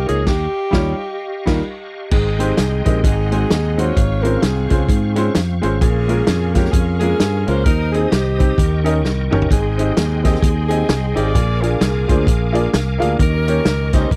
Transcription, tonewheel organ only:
0.00 0.26 A#4 medium
0.00 0.23 D#5 medium
0.00 2.09 F5 medium
0.00 2.09 C#6 medium
0.28 2.11 G4 medium
0.28 2.11 D#5 medium
2.13 3.02 G#4 medium
2.13 3.96 D#5 medium
2.13 3.04 G5 medium
2.13 3.95 C6 medium
3.03 3.95 G#4 medium
3.03 3.96 F#5 medium
3.97 5.80 C4 medium
3.97 7.63 F5 medium
3.97 7.63 C#6 medium
5.82 7.65 A#4 medium
7.66 8.58 C5 medium
7.66 11.32 D#5 medium
7.66 8.58 D#6 medium
8.59 9.50 A#4 medium
8.59 9.49 G5 medium
8.59 9.50 C#6 medium
9.50 11.33 G#4 medium
9.50 11.33 G5 medium
9.50 11.33 C6 medium
11.35 14.16 A#4 medium
11.35 13.18 F5 medium
11.35 13.18 G#5 medium
11.35 13.17 D6 medium
13.20 14.16 D#5 medium
13.20 14.16 C#6 medium

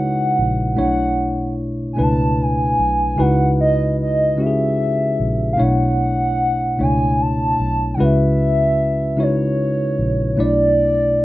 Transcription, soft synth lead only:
0.00 0.78 F#5 loud
0.80 1.55 F#5 loud
1.93 2.04 G#5 medium
2.02 2.44 A5 loud
2.42 3.23 G#5 loud
3.21 3.59 F#5 loud
3.61 3.97 D#5 medium
4.02 4.43 D#5 medium
4.42 5.53 E5 loud
5.53 5.63 F5 medium
5.62 6.84 F#5 loud
6.83 7.23 G#5 loud
7.21 7.96 A5 loud
7.94 8.05 F#5 medium
8.03 9.24 E5 loud
9.23 10.40 C#5 medium
10.43 11.24 D5 loud

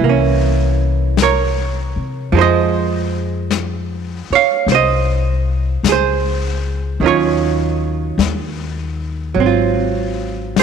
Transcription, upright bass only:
0.01 1.93 C2 medium
1.96 2.31 C3 soft
2.32 4.25 F2 medium
4.30 muted upright bass stroke soft
4.67 5.80 C2 medium
5.83 6.97 C#2 medium
7.00 8.14 D#2 medium
8.18 9.33 D#2 medium
9.36 10.62 G#1 medium

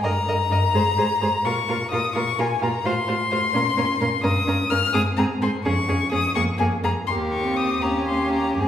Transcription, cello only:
0.03 0.11 G2 medium
0.27 0.35 G2 medium
0.51 0.59 G2 medium
0.74 0.82 G#2 medium
0.98 1.06 G#2 medium
1.21 1.29 G#2 medium
1.45 1.53 A#2 medium
1.69 1.77 A#2 medium
1.92 2.00 A#2 medium
2.16 2.24 A#2 medium
2.38 2.46 A#2 medium
2.62 2.70 A#2 medium
2.85 2.93 A2 medium
3.08 3.16 A2 medium
3.32 3.40 A2 medium
3.54 3.62 A#2 medium
3.77 3.85 A#2 medium
4.01 4.09 A#2 medium
4.24 4.32 G2 medium
4.47 4.55 G2 medium
4.71 4.79 G2 medium
4.94 5.02 G#2 medium
5.18 5.26 G#2 medium
5.42 5.50 G#2 medium
5.66 5.74 F2 medium
5.90 5.98 F2 medium
6.14 6.22 F2 medium
6.37 6.45 F2 medium
6.60 6.68 F2 medium
6.84 6.92 F2 medium
7.09 7.78 D#2 medium
7.83 8.61 D#2 medium
8.59 8.68 G#2 soft

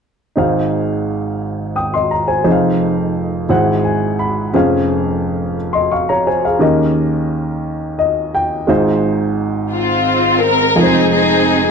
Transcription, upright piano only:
0.36 2.41 G#1 soft
0.36 2.41 G#2 soft
0.36 2.41 D#4 soft
0.36 2.41 G#4 soft
0.36 1.74 C5 soft
0.36 1.74 F5 medium
1.76 1.93 G5 soft
1.76 1.93 D#6 soft
1.94 2.11 D#5 soft
1.94 2.10 C6 soft
2.11 2.28 A#5 soft
2.28 2.43 C5 soft
2.28 2.61 G#5 soft
2.44 3.45 F1 soft
2.44 3.45 F2 medium
2.44 3.49 D#4 soft
2.44 3.48 G#4 soft
2.44 3.49 C5 soft
2.44 2.52 D#5 soft
2.52 3.53 F5 soft
3.49 4.50 G#1 medium
3.49 4.50 G#2 soft
3.49 4.53 E4 soft
3.49 4.53 G#4 soft
3.49 4.53 C5 soft
3.49 4.54 F#5 medium
3.84 4.17 G#5 soft
4.19 4.51 B5 soft
4.53 6.58 F1 soft
4.53 6.58 F2 medium
4.53 6.57 C#4 medium
4.53 5.56 G#4 soft
4.53 5.56 C5 soft
4.53 5.57 F5 medium
5.73 5.91 D#5 soft
5.73 5.90 C6 soft
5.92 6.09 F5 soft
5.92 6.08 C#6 soft
6.09 6.26 C#5 soft
6.09 6.26 A#5 soft
6.27 6.43 C5 soft
6.27 6.43 G#5 soft
6.45 6.78 G#4 soft
6.45 6.78 F5 soft
6.59 8.65 D#2 medium
6.59 8.65 D#3 medium
6.59 8.64 C#4 medium
6.59 8.64 G4 soft
6.59 8.65 A#4 soft
6.59 7.97 D#5 medium
7.99 8.32 D#5 medium
8.34 8.67 G5 medium
8.67 10.72 G#1 medium
8.67 10.72 G#2 medium
8.67 10.72 G#3 medium
8.67 10.72 D#4 medium
8.67 10.73 F4 medium
8.67 10.73 C5 medium
10.75 11.70 F1 soft
10.75 11.70 F2 soft
10.75 11.70 G#3 soft
10.75 11.70 D#4 soft
10.75 11.70 F4 soft
10.75 10.84 A#4 soft
10.84 11.70 C5 medium

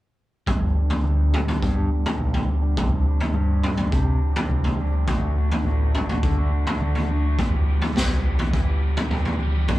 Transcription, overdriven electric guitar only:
0.47 1.01 G2 medium
0.47 1.02 D3 medium
0.47 0.75 G3 medium
0.47 0.75 B3 medium
0.47 0.77 D4 medium
0.47 0.78 G4 medium
0.75 0.93 G3 medium
0.75 0.91 B3 medium
0.75 0.90 D4 medium
0.75 0.89 G4 medium
0.90 1.04 G3 medium
0.90 1.03 B3 soft
0.90 1.05 D4 medium
0.90 1.05 G4 medium
1.03 1.61 G2 medium
1.03 1.62 D3 medium
1.03 1.32 G3 medium
1.03 1.32 B3 medium
1.03 1.34 D4 medium
1.03 1.35 G4 medium
1.32 1.48 G3 medium
1.32 1.47 B3 medium
1.32 1.47 D4 medium
1.32 1.45 G4 medium
1.46 1.77 G3 soft
1.46 1.76 B3 medium
1.46 1.76 D4 medium
1.46 1.74 G4 medium
1.75 2.06 G3 medium
1.75 2.05 B3 medium
1.75 2.05 D4 medium
1.75 2.03 G4 medium
2.04 2.18 G3 medium
2.04 2.19 B3 medium
2.04 2.20 D4 medium
2.04 2.20 G4 medium
2.18 2.75 G2 medium
2.18 2.75 D3 medium
2.18 2.45 G3 medium
2.18 2.46 B3 medium
2.18 2.48 D4 medium
2.18 2.48 G4 medium
2.46 2.64 G3 medium
2.46 2.62 B3 medium
2.46 2.63 D4 medium
2.46 2.61 G4 medium
2.62 2.76 G3 medium
2.62 2.76 B3 medium
2.62 2.78 D4 medium
2.62 2.75 G4 medium
2.76 3.33 C3 medium
2.76 3.04 G3 medium
2.76 3.05 C4 medium
2.76 3.07 D4 medium
2.76 3.07 G4 medium
3.05 3.34 G3 medium
3.05 3.21 C4 medium
3.05 3.20 D4 medium
3.05 3.18 G4 medium
3.19 3.35 C4 medium
3.19 3.36 D4 medium
3.19 3.37 G4 medium
3.34 3.92 C3 medium
3.34 3.62 G3 medium
3.34 3.63 C4 medium
3.34 3.65 D4 medium
3.34 3.65 G4 medium
3.63 4.06 G3 medium
3.63 3.79 C4 medium
3.63 3.79 D4 medium
3.63 3.76 G4 medium
3.77 4.07 C4 medium
3.77 4.06 D4 medium
3.77 4.04 G4 medium
4.05 4.35 C4 medium
4.05 4.35 D4 medium
4.05 4.32 G4 medium
4.33 4.50 C4 medium
4.33 4.52 D4 medium
4.33 4.51 G4 medium
4.49 5.05 C3 medium
4.49 4.76 G3 medium
4.49 4.78 C4 medium
4.49 4.80 D4 medium
4.49 4.80 G4 loud
4.78 5.05 G3 medium
4.78 4.94 C4 medium
4.78 4.94 D4 medium
4.78 4.91 G4 medium
4.92 5.06 C4 medium
4.92 5.07 D4 medium
4.92 5.05 G4 medium
5.05 5.34 D3 medium
5.05 5.35 A3 medium
5.05 5.37 D4 medium
5.05 5.37 F#4 loud
5.35 5.62 D3 medium
5.35 5.51 A3 medium
5.35 5.51 D4 medium
5.35 5.48 F#4 medium
5.49 5.64 A3 medium
5.49 5.66 D4 medium
5.49 5.65 F#4 medium
5.63 5.91 D3 medium
5.63 5.92 A3 medium
5.63 5.94 D4 medium
5.63 5.94 F#4 loud
5.92 6.36 D3 medium
5.92 6.10 A3 medium
5.92 6.09 D4 medium
5.92 6.06 F#4 medium
6.08 6.39 A3 soft
6.08 6.38 D4 medium
6.08 6.35 F#4 medium
6.37 6.68 A3 medium
6.37 6.67 D4 medium
6.37 6.64 F#4 medium
6.66 6.80 A3 medium
6.66 6.82 D4 medium
6.66 6.82 F#4 medium
6.80 7.08 D3 medium
6.80 7.09 A3 medium
6.80 7.10 D4 loud
6.80 7.11 F#4 medium
7.09 7.36 D3 medium
7.09 7.26 A3 medium
7.09 7.25 D4 medium
7.09 7.23 F#4 medium
7.24 7.38 A3 medium
7.24 7.40 D4 medium
7.24 7.37 F#4 medium
7.38 7.94 E2 medium
7.38 7.95 B2 medium
7.38 7.66 E3 medium
7.38 7.67 G3 medium
7.38 7.68 B3 medium
7.38 7.70 G4 medium
7.67 7.83 E3 medium
7.67 7.83 G3 medium
7.67 7.82 B3 medium
7.67 7.80 G4 medium
7.81 7.96 E3 medium
7.81 7.97 G3 medium
7.81 7.98 B3 medium
7.81 7.98 G4 medium
7.96 8.53 E2 medium
7.96 8.54 B2 medium
7.96 8.22 E3 medium
7.96 8.24 G3 medium
7.96 8.25 B3 medium
7.96 8.26 G4 medium
8.23 8.41 E3 medium
8.23 8.41 G3 medium
8.23 8.39 B3 medium
8.23 8.39 G4 medium
8.39 8.69 E3 soft
8.39 8.70 G3 medium
8.39 8.68 B3 medium
8.39 8.68 G4 medium
8.68 8.99 E3 medium
8.68 8.99 G3 medium
8.68 8.97 B3 medium
8.68 8.97 G4 medium
8.98 9.11 E3 medium
8.98 9.12 G3 medium
8.98 9.12 B3 medium
8.98 9.13 G4 medium
9.10 9.67 E2 medium
9.10 9.67 B2 medium
9.10 9.39 E3 medium
9.10 9.41 G3 medium
9.10 9.41 B3 medium
9.10 9.42 G4 medium
9.40 9.55 E3 medium
9.40 9.55 G3 medium
9.40 9.53 B3 medium
9.40 9.53 G4 medium
9.53 9.68 E3 medium
9.53 9.70 G3 medium
9.53 9.67 B3 medium
9.53 9.71 G4 medium
9.68 9.78 G2 medium
9.68 9.78 D3 medium
9.68 9.78 G3 medium
9.68 9.78 B3 medium
9.68 9.78 D4 medium
9.68 9.78 G4 medium

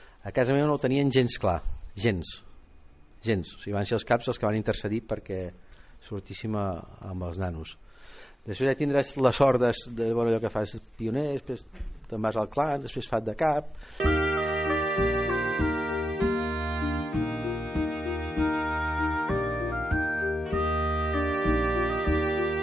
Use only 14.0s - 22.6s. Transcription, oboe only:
14.06 14.39 F5 loud
14.37 14.68 D#5 medium
14.70 15.31 D5 medium
15.30 15.63 C5 medium
15.61 16.07 A#4 medium
18.39 19.31 A#4 medium
19.29 19.70 D5 medium
19.72 19.93 F5 medium
19.91 20.38 G5 medium
20.53 21.15 D#5 medium
21.14 21.91 D5 medium
21.90 22.06 D#5 medium
22.05 22.52 D5 medium

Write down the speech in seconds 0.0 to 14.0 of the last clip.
A casa meva no ho tenien gens clar gens gens, o sigui, van ser els caps els que van intercedir perquè sortíssim a, amb els nanos. Després ja tindràs la sort de, de bueno, allò que fas pioner després te'n vas al clan, després fat de cap